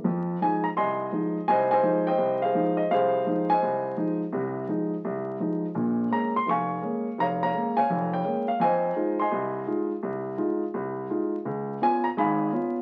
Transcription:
0.04 0.36 F2 medium
0.04 0.36 F3 medium
0.42 0.65 F3 soft
0.42 0.66 G#3 soft
0.42 0.66 D#4 medium
0.42 0.63 G#5 medium
0.64 0.69 A#5 medium
0.77 1.08 C2 medium
0.77 1.44 D#5 medium
0.77 1.45 G#5 medium
0.77 1.44 C6 medium
1.12 1.36 F3 soft
1.12 1.37 G#3 soft
1.12 1.37 D#4 soft
1.48 1.79 C2 medium
1.48 1.72 C5 medium
1.48 1.71 D#5 medium
1.48 1.69 G#5 medium
1.71 2.07 C5 medium
1.71 2.07 D#5 medium
1.71 2.08 G#5 medium
1.83 2.07 F3 soft
1.83 2.08 G#3 soft
1.83 2.08 D#4 medium
2.07 2.42 C5 medium
2.07 2.75 D#5 medium
2.07 2.40 G5 medium
2.18 2.49 C2 medium
2.42 2.92 G#4 medium
2.42 2.92 C5 medium
2.42 2.79 F5 medium
2.55 2.79 F3 soft
2.55 2.79 G#3 soft
2.55 2.79 D#4 medium
2.77 2.89 D#5 medium
2.91 3.21 C2 medium
2.91 3.59 G#4 medium
2.91 3.50 C5 medium
2.91 3.45 F5 medium
3.27 3.51 F3 soft
3.27 3.51 G#3 soft
3.27 3.51 D#4 medium
3.50 4.18 C5 medium
3.50 4.17 D#5 medium
3.50 4.17 G#5 medium
3.62 3.93 C2 medium
3.97 4.21 F3 soft
3.97 4.22 G#3 soft
3.97 4.22 D#4 medium
4.32 4.64 C2 medium
4.32 4.64 C3 medium
4.68 4.93 F3 soft
4.68 4.93 G#3 soft
4.68 4.93 D#4 medium
5.05 5.35 C2 medium
5.40 5.64 F3 soft
5.40 5.64 G#3 soft
5.40 5.65 D#4 soft
5.75 6.06 A#1 medium
5.75 6.06 A#2 medium
6.10 6.35 G#3 soft
6.10 6.35 A#3 soft
6.10 6.35 C#4 medium
6.10 6.33 A#5 medium
6.36 6.47 C6 medium
6.46 6.77 F1 medium
6.46 7.15 C#6 medium
6.50 7.16 F5 medium
6.50 7.16 G#5 medium
6.82 7.06 G#3 soft
6.82 7.06 A#3 soft
6.82 7.07 C#4 medium
7.18 7.49 F1 medium
7.18 7.42 C#5 medium
7.18 7.43 F5 medium
7.18 7.25 A#5 medium
7.43 7.77 C#5 medium
7.43 7.76 F5 medium
7.43 7.75 A#5 medium
7.54 7.78 G#3 soft
7.54 7.78 A#3 soft
7.54 7.78 C#4 medium
7.77 8.13 C#5 medium
7.77 8.44 F5 medium
7.77 8.13 G#5 medium
7.90 8.20 F1 medium
7.90 8.20 F2 medium
8.13 8.58 C#5 medium
8.13 8.50 G5 medium
8.24 8.49 G#3 soft
8.24 8.49 A#3 soft
8.24 8.49 C#4 medium
8.48 8.61 F5 medium
8.60 8.91 F2 medium
8.60 9.29 C5 medium
8.60 9.20 D#5 medium
8.60 9.16 G#5 medium
8.96 9.20 G#3 soft
8.96 9.20 D#4 soft
8.96 9.20 F4 medium
9.20 9.88 D#5 medium
9.20 9.88 G#5 medium
9.20 9.87 C6 medium
9.32 9.63 C2 medium
9.67 9.91 G#3 soft
9.67 9.92 D#4 soft
9.67 9.92 F4 soft
10.03 10.34 C2 medium
10.38 10.62 G#3 soft
10.38 10.62 D#4 soft
10.38 10.63 F4 medium
10.74 11.05 C2 medium
11.10 11.34 G#3 soft
11.10 11.34 D#4 soft
11.10 11.35 F4 medium
11.45 11.76 C#2 medium
11.81 12.05 B3 soft
11.81 12.06 C#4 soft
11.81 12.06 F4 medium
11.81 12.06 G#5 medium
12.04 12.09 A#5 medium
12.17 12.48 G#1 medium
12.17 12.48 G#2 medium
12.17 12.82 F5 medium
12.17 12.82 G#5 medium
12.17 12.72 B5 medium
12.52 12.77 B3 soft
12.52 12.77 C#4 soft
12.52 12.77 F4 medium

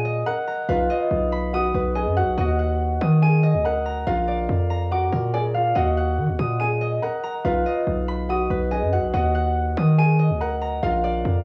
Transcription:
0.00 0.24 A#2 loud
0.00 0.24 G#4 medium
0.00 0.48 A#4 medium
0.00 0.26 F#5 medium
0.00 0.24 G#5 medium
0.00 0.81 D#6 medium
0.00 0.89 D#7 loud
0.05 0.89 D#5 medium
0.26 0.67 A#4 medium
0.26 1.87 F#5 medium
0.26 0.66 A#5 medium
0.48 0.75 A#5 medium
0.69 0.89 B1 loud
0.69 1.50 F4 medium
0.69 1.74 B4 loud
0.69 1.49 F5 loud
0.90 1.95 D#5 medium
1.11 1.72 B1 loud
1.32 2.67 B5 medium
1.53 1.93 F#4 medium
1.53 1.93 F#5 medium
1.53 2.72 D#6 loud
1.74 2.08 B1 loud
1.74 3.79 B4 medium
1.95 2.15 G#4 medium
1.95 2.37 D#5 medium
1.95 2.15 G#5 medium
2.06 2.23 F#2 loud
2.16 2.36 F#4 medium
2.16 2.36 F#5 medium
2.16 2.58 F#5 loud
2.22 2.37 B1 loud
2.38 2.99 D#2 loud
2.38 3.19 F#4 medium
2.38 3.43 D#5 medium
2.38 3.18 F#5 loud
2.59 3.65 F#5 medium
3.01 3.55 D#3 loud
3.01 4.19 D#6 medium
3.22 3.62 G#4 medium
3.22 3.62 G#5 medium
3.22 4.27 D#7 loud
3.43 4.34 D#5 medium
3.54 4.04 D2 loud
3.65 4.05 A#4 medium
3.65 5.26 F#5 medium
3.65 4.04 A#5 medium
3.85 4.70 A#5 medium
4.07 4.47 A#1 loud
4.07 4.88 F4 medium
4.07 5.12 A#4 medium
4.07 4.87 F5 loud
4.28 5.33 D5 medium
4.49 5.10 F2 loud
4.70 6.10 A#5 medium
4.91 5.31 F#4 medium
4.91 5.31 F#5 medium
4.91 5.81 D6 loud
5.12 5.73 A#2 loud
5.12 7.24 A#4 medium
5.33 5.53 G#4 medium
5.33 5.81 D5 medium
5.33 5.53 G#5 medium
5.54 5.74 F4 medium
5.54 6.03 F5 medium
5.54 5.74 F5 medium
5.75 6.19 D#2 loud
5.75 6.57 F#4 medium
5.75 6.81 D#5 loud
5.75 6.56 F#5 loud
5.97 7.02 F#5 medium
6.18 6.30 D#3 loud
6.29 6.39 D#2 loud
6.39 7.00 A#2 loud
6.39 7.57 D#6 medium
6.60 7.00 G#4 medium
6.60 7.00 G#5 medium
6.60 7.65 D#7 loud
6.81 7.66 D#5 medium
7.02 7.43 A#4 medium
7.02 8.63 F#5 medium
7.02 7.42 A#5 medium
7.24 7.51 A#5 medium
7.45 7.65 B1 loud
7.45 8.26 F4 medium
7.45 8.50 B4 medium
7.45 8.25 F5 loud
7.66 8.71 D#5 medium
7.87 8.48 B1 loud
8.08 9.43 B5 medium
8.29 8.69 F#4 medium
8.29 8.69 F#5 medium
8.29 9.48 D#6 loud
8.50 8.84 B1 loud
8.50 10.55 B4 medium
8.71 8.91 G#4 medium
8.71 9.14 D#5 medium
8.71 8.91 G#5 medium
8.82 8.99 F#2 loud
8.93 9.12 F#4 medium
8.93 9.12 F#5 medium
8.93 9.34 F#5 loud
8.98 9.13 B1 loud
9.14 9.75 D#2 loud
9.14 9.95 F#4 medium
9.14 10.19 D#5 medium
9.14 9.94 F#5 loud
9.35 10.41 F#5 medium
9.77 10.32 D#3 loud
9.77 10.95 D#6 medium
9.98 10.38 G#4 medium
9.98 10.38 G#5 medium
9.98 11.04 D#7 loud
10.19 11.10 D#5 medium
10.30 10.80 D2 loud
10.41 10.81 A#4 medium
10.41 11.44 F#5 medium
10.41 10.80 A#5 medium
10.62 11.44 A#5 medium
10.83 11.23 A#1 loud
10.83 11.44 F4 medium
10.83 11.44 A#4 medium
10.83 11.44 F5 loud
11.04 11.44 D5 medium
11.25 11.44 F2 loud

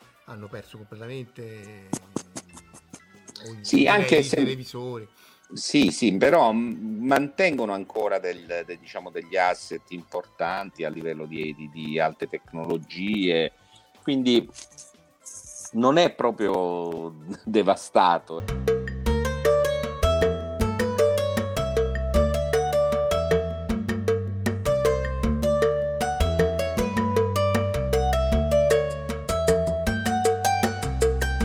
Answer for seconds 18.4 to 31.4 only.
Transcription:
18.48 19.02 C2 medium
18.48 cowbell medium
18.68 cowbell loud
18.68 high conga soft
18.87 high conga soft
18.87 claves medium
19.06 19.97 D2 medium
19.06 19.24 A#4 medium
19.06 cowbell medium
19.06 high conga medium
19.25 19.44 C5 medium
19.45 19.64 D5 medium
19.45 cowbell loud
19.45 high conga soft
19.45 claves medium
19.64 20.00 C#5 loud
19.64 high conga soft
19.83 cowbell medium
19.83 high conga medium
20.02 20.57 E2 medium
20.02 20.57 E5 loud
20.02 cowbell medium
20.02 high conga soft
20.21 cowbell loud
20.21 high conga soft
20.21 low conga medium
20.21 claves medium
20.41 high conga soft
20.60 21.51 G2 medium
20.60 20.79 A4 medium
20.60 cowbell medium
20.60 high conga medium
20.79 20.99 B4 medium
20.79 cowbell medium
20.79 high conga medium
20.79 claves medium
20.98 21.17 D5 medium
20.98 cowbell medium
20.98 high conga soft
21.18 21.54 C#5 loud
21.18 high conga soft
21.37 cowbell medium
21.37 high conga loud
21.37 claves medium
21.57 22.11 C2 medium
21.57 22.11 E5 medium
21.57 cowbell medium
21.76 cowbell loud
21.76 high conga soft
21.95 high conga soft
21.95 claves medium
22.14 23.05 D2 medium
22.14 22.33 D5 medium
22.14 cowbell medium
22.14 high conga medium
22.34 22.53 E5 medium
22.53 22.72 F#5 medium
22.53 cowbell loud
22.53 high conga soft
22.53 claves medium
22.73 23.09 D5 medium
22.73 high conga soft
22.92 cowbell medium
22.92 high conga medium
23.11 23.65 E2 medium
23.11 23.65 E5 medium
23.11 cowbell medium
23.11 high conga soft
23.31 cowbell loud
23.31 high conga soft
23.31 low conga medium
23.31 claves medium
23.50 high conga soft
23.69 24.60 G2 medium
23.69 cowbell medium
23.69 high conga medium
23.89 cowbell medium
23.89 high conga medium
23.89 claves medium
24.08 cowbell loud
24.08 high conga soft
24.27 high conga soft
24.46 cowbell medium
24.46 high conga medium
24.46 claves medium
24.65 25.20 C2 medium
24.65 24.85 D5 medium
24.65 cowbell medium
24.85 25.39 C5 medium
24.85 cowbell loud
24.85 high conga soft
25.04 high conga soft
25.04 claves medium
25.23 26.14 D2 medium
25.23 cowbell medium
25.23 high conga medium
25.42 25.97 D5 medium
25.42 high conga medium
25.62 cowbell loud
25.62 high conga soft
25.62 claves medium
25.82 high conga soft
26.01 26.20 F#5 medium
26.01 cowbell medium
26.01 high conga medium
26.20 26.74 E2 medium
26.20 26.74 E5 medium
26.20 cowbell medium
26.20 high conga soft
26.39 cowbell medium
26.39 high conga soft
26.39 low conga medium
26.39 claves medium
26.58 26.78 C#5 medium
26.58 high conga soft
26.77 27.68 G2 medium
26.77 27.32 B4 medium
26.77 cowbell medium
26.77 high conga medium
26.96 cowbell medium
26.96 high conga medium
26.96 claves medium
27.16 cowbell loud
27.16 high conga soft
27.35 27.90 D5 loud
27.35 high conga soft
27.55 cowbell medium
27.55 high conga medium
27.55 claves medium
27.74 28.28 C2 medium
27.74 cowbell medium
27.93 28.12 F#5 loud
27.93 cowbell loud
27.93 high conga soft
28.13 28.67 E5 medium
28.13 high conga soft
28.13 claves medium
28.32 29.23 D2 medium
28.32 cowbell medium
28.32 high conga medium
28.51 28.70 D5 medium
28.70 29.24 C#5 medium
28.70 cowbell loud
28.70 high conga soft
28.70 claves medium
28.70 maracas medium
28.90 high conga soft
28.90 maracas soft
29.09 cowbell medium
29.09 high conga medium
29.09 maracas soft
29.29 29.83 E2 medium
29.29 29.83 E5 medium
29.29 cowbell medium
29.29 high conga soft
29.29 maracas medium
29.48 cowbell loud
29.48 high conga soft
29.48 low conga medium
29.48 claves medium
29.48 maracas medium
29.67 high conga soft
29.67 low conga medium
29.67 maracas soft
29.87 30.77 G2 medium
29.87 30.05 G5 loud
29.87 cowbell medium
29.87 high conga medium
29.87 maracas soft
30.06 30.60 F#5 medium
30.06 cowbell medium
30.06 high conga medium
30.06 claves medium
30.06 maracas medium
30.25 cowbell loud
30.25 high conga soft
30.25 maracas medium
30.44 30.63 G5 loud
30.44 high conga soft
30.44 maracas soft
30.63 31.18 F#5 medium
30.63 cowbell medium
30.63 high conga loud
30.63 claves medium
30.63 maracas soft
30.82 31.37 C2 medium
30.82 cowbell medium
30.82 maracas medium
31.01 cowbell loud
31.01 high conga soft
31.01 maracas medium
31.21 31.44 G5 loud
31.21 high conga soft
31.21 claves medium
31.21 maracas soft
31.40 31.44 D2 medium
31.40 cowbell medium
31.40 high conga medium
31.40 maracas soft

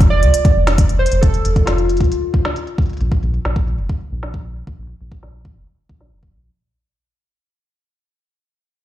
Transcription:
0.00 0.24 F1 medium
0.00 kick loud
0.00 closed hi-hat soft
0.10 0.74 D5 loud
0.23 0.31 C2 loud
0.23 closed hi-hat soft
0.34 closed hi-hat medium
0.45 kick loud
0.45 closed hi-hat soft
0.56 1.07 F1 loud
0.67 snare loud
0.67 closed hi-hat soft
0.78 kick loud
0.78 closed hi-hat loud
0.89 closed hi-hat soft
0.99 1.23 C5 loud
1.06 closed hi-hat medium
1.12 1.20 F1 medium
1.12 closed hi-hat soft
1.21 1.39 F1 loud
1.21 1.68 A4 loud
1.21 kick loud
1.21 closed hi-hat medium
1.34 closed hi-hat soft
1.45 1.61 F1 loud
1.45 closed hi-hat medium
1.56 kick loud
1.56 closed hi-hat soft
1.66 2.02 F1 medium
1.66 2.73 F4 medium
1.66 snare loud
1.66 closed hi-hat medium
1.78 closed hi-hat soft
1.89 closed hi-hat medium
1.97 2.08 C2 loud
1.97 kick loud
1.97 closed hi-hat medium
2.01 closed hi-hat soft
2.04 closed hi-hat soft
2.12 closed hi-hat medium
2.34 kick loud
2.45 snare loud
2.45 closed hi-hat soft
2.56 closed hi-hat medium
2.67 closed hi-hat soft
2.78 kick loud
2.78 closed hi-hat soft
2.82 closed hi-hat soft
2.86 closed hi-hat soft
2.90 closed hi-hat soft
2.93 closed hi-hat medium
2.97 closed hi-hat medium
3.01 3.17 A#1 loud
3.01 closed hi-hat medium
3.12 kick loud
3.12 closed hi-hat soft
3.23 3.39 A#1 loud
3.23 closed hi-hat medium
3.34 closed hi-hat soft
3.45 3.80 A#1 medium
3.45 snare loud
3.45 closed hi-hat medium
3.56 kick loud
3.56 closed hi-hat soft
3.59 closed hi-hat soft
3.62 closed hi-hat soft
3.65 closed hi-hat soft
3.67 closed hi-hat medium
3.70 closed hi-hat soft
3.73 closed hi-hat soft
3.76 3.86 F1 loud
3.76 closed hi-hat soft
3.78 closed hi-hat soft
3.84 closed hi-hat soft
3.89 kick loud
3.89 closed hi-hat medium
3.95 closed hi-hat soft
4.01 closed hi-hat soft
4.12 4.62 A#1 loud
4.23 snare loud
4.23 closed hi-hat soft
4.34 kick loud
4.45 closed hi-hat soft
4.56 closed hi-hat medium
4.67 4.75 A#1 medium
4.67 kick loud
4.78 4.94 A#1 medium
4.78 closed hi-hat soft
4.81 closed hi-hat soft
4.83 closed hi-hat medium
4.85 closed hi-hat medium
4.87 closed hi-hat medium
4.89 closed hi-hat soft
5.01 5.17 A#1 loud
5.01 closed hi-hat medium
5.12 kick loud
5.23 5.58 A#1 medium
5.23 snare loud
5.23 closed hi-hat medium
5.45 kick loud
5.45 closed hi-hat soft
5.48 closed hi-hat soft
5.51 closed hi-hat soft
5.53 5.64 F1 loud
5.53 closed hi-hat soft
5.56 closed hi-hat soft
5.59 closed hi-hat soft
5.62 closed hi-hat soft
5.64 closed hi-hat medium
5.67 closed hi-hat medium
5.78 closed hi-hat soft
5.89 6.13 A#1 medium
5.89 kick loud
6.01 snare loud
6.12 6.35 F1 medium
6.12 closed hi-hat medium
6.23 kick loud
6.34 6.50 A#1 loud
6.34 closed hi-hat medium

